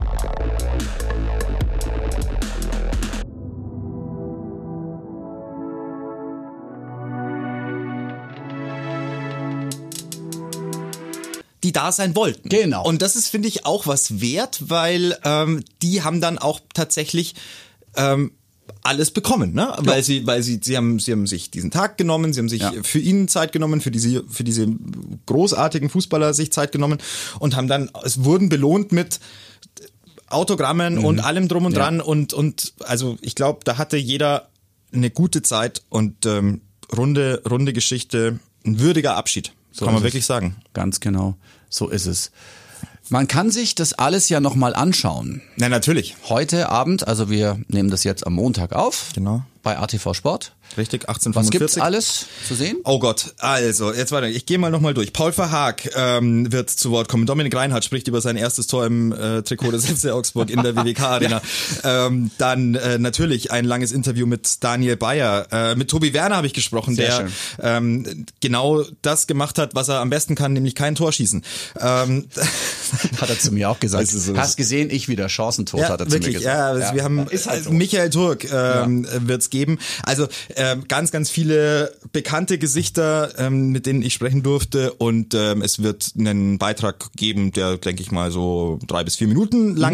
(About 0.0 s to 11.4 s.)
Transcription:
Already playing: A4 C#5 E5
0.00 A1
0.19 closed hi-hat
0.39 A1
0.59 B1, closed hi-hat
0.80 snare
1.00 A1, cross-stick, closed hi-hat
1.10 cross-stick
1.40 G1, cross-stick, closed hi-hat
1.61 A1, kick
1.81 closed hi-hat
2.01 A1
2.12 G1, closed hi-hat
2.22 kick, closed hi-hat
2.42 E1, snare
2.62 closed hi-hat
2.72 snare
2.93 kick, snare
3.03 snare, closed hi-hat
3.13 snare
3.23 E3 E4 G4 B4 B5, downlifter
3.43 closed hi-hat
3.47 closed hi-hat
3.50 closed hi-hat
3.63 closed hi-hat
3.84 closed hi-hat
4.04 closed hi-hat
4.45 closed hi-hat
4.65 closed hi-hat
4.85 C#4 E4 A4, closed hi-hat
5.05 closed hi-hat
5.09 closed hi-hat
5.12 closed hi-hat
5.26 closed hi-hat
5.46 closed hi-hat
5.66 closed hi-hat
5.87 closed hi-hat
6.07 closed hi-hat
6.27 closed hi-hat
6.37 closed hi-hat
6.47 B2 B3 D4 F#4 F#5, closed hi-hat
6.68 closed hi-hat
6.71 closed hi-hat
6.74 closed hi-hat
6.88 closed hi-hat
7.08 closed hi-hat
7.28 closed hi-hat
7.49 closed hi-hat
7.69 closed hi-hat
7.89 closed hi-hat
7.99 closed hi-hat
8.09 C#3 C#4 E4 A4 E5, closed hi-hat
8.30 closed hi-hat
8.33 closed hi-hat
8.36 closed hi-hat
8.50 closed hi-hat
8.70 closed hi-hat
8.90 closed hi-hat
9.11 closed hi-hat
9.31 closed hi-hat
9.51 closed hi-hat
9.62 closed hi-hat
9.71 E3 E4 G4 B4 B5, closed hi-hat, riser
9.92 closed hi-hat
9.95 closed hi-hat
9.99 closed hi-hat
10.12 closed hi-hat
10.32 closed hi-hat
10.53 closed hi-hat
10.73 closed hi-hat
10.93 closed hi-hat
11.13 closed hi-hat
11.24 closed hi-hat
11.34 A4 C#5, closed hi-hat

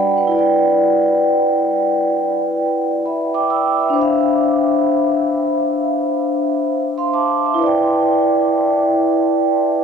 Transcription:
Already playing: D5 F#5 G5 B5
0.17 B4 F#5
0.27 E4
0.32 B4 D5
0.39 G5
3.06 E5 B5
3.34 G5 D6
3.50 B5 E6
3.80 E5 B5
3.90 D4 C5
3.98 E5 F5
6.98 F5 C6
7.14 A5 D6
7.45 E5 A5
7.54 E4 B4
7.62 D5 G5

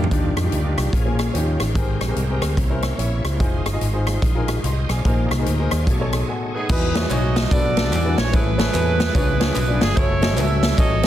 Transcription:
0.04 floor tom
0.11 D#2 D#3 G3 D4 D#4 F4 G4, kick, closed hi-hat
0.37 F2, cross-stick, closed hi-hat
0.43 D4 D#4 F4 G4
0.52 D2, closed hi-hat
0.64 D4 D#4 F4 G4
0.78 C2, cross-stick, closed hi-hat
0.93 A#2 F3 A#3 C#4 G#4, kick, closed hi-hat
1.05 A#3 C#4 F4 G#4
1.19 cross-stick, closed hi-hat
1.33 D#2 D#3 F3 C#4 D#4 F4 F#4 G4, closed hi-hat
1.40 G4
1.60 A1, cross-stick, closed hi-hat
1.75 G#1 G#2 G#3 C4 G4 G#4 A#4, kick, closed hi-hat
2.01 A#1, cross-stick, closed hi-hat
2.08 C4 G4 G#4 A#4
2.16 C2, closed hi-hat
2.29 C4 G4 G#4 A#4
2.41 D2, cross-stick, closed hi-hat
2.57 C2 C3 A#3 C#4 E4 C5, kick, closed hi-hat
2.70 C#4 E4 A#4 C5
2.82 A#4 C#5 E5 G5, cross-stick, closed hi-hat
2.98 A#1 E4 C#5 E5, closed hi-hat
3.24 C#2 C5, cross-stick, closed hi-hat
3.39 G3 D#4 F4 G#4 C5, kick, closed hi-hat
3.46 G#3
3.66 G1, cross-stick, closed hi-hat
3.73 D#4 F4 G#4 D#5
3.81 G#1, closed hi-hat
3.93 D#4 F4 G#4 C5
4.07 cross-stick, closed hi-hat
4.22 A#1, kick, closed hi-hat
4.35 D#4 F4 G#4 A#4
4.48 cross-stick, closed hi-hat
4.64 C2 D#5 G5 C6, closed hi-hat
4.89 B1 C5 D5 F5 G#5, cross-stick, closed hi-hat
5.05 A#1 A#2 A#3 D#4 G#4 A#4 C5, kick, closed hi-hat
5.30 C2, cross-stick, closed hi-hat
5.39 D#4 G#4 A#4 C5
5.46 D2 G5 A#5, closed hi-hat
5.59 D#4 G#4 A#4 C5
5.71 D#2 D5 F5, cross-stick, closed hi-hat
5.87 B1 B2 A3 D#4 G#4 C#5, kick, closed hi-hat
6.00 D#4 G#4 A4 C#5
6.13 cross-stick, closed hi-hat
6.28 A4 F#5 G#5
6.54 D#4 G#4 B4 F#5
6.69 E2 E3 D#4 E4 F#4 G#4 B4, kick, crash, tambourine
6.95 D#4 E4 F#4 G#4 C#5, snare, ride, tambourine
7.10 B1 D#4 E4 F#4 G#4 C#5 D#5, clap, ride, tambourine
7.36 snare, ride, tambourine
7.51 B1 B2 B3 D4 F#4 A4 B4 D5, kick, ride, tambourine
7.77 B3 D4 F#4 A4 D5, snare, ride, tambourine
7.92 E2 E3, clap, ride, tambourine
8.05 D4 E4 F#4 G#4 B4
8.18 A#1 C#5, snare, ride, tambourine
8.32 A1 A2 C#4 E4 G#4 A4 B4, kick, ride, tambourine
8.58 C#4 E4 G#4 A4 C#5, snare, ride, tambourine
8.73 E2 C#4 E4 G#4 A4 B4, clap, ride, tambourine
9.00 snare, ride, tambourine
9.15 C#2 C#3 D4 F4 G#4 B4 C#5, kick, ride, tambourine
9.39 D4 F4 G#4 B4 C#5, snare, ride, tambourine
9.56 B1, clap, ride, tambourine
9.68 D4 F4 G#4 B4 D5
9.81 G1 G#4, snare, ride, tambourine
9.96 F#1 C#4 E4 F#4 A4 C#5, kick, ride, tambourine
10.21 C#4 E4 F#4 A4 D#5, snare, ride, tambourine
10.37 C#2 C#4 E4 F#4 A4 B4 C#5 E5, clap, ride, tambourine
10.63 snare, ride, tambourine
10.77 A1 C#4 E4 F#4 A4 C#5 D#5, kick, ride, tambourine
11.03 C#4 E4 F#4

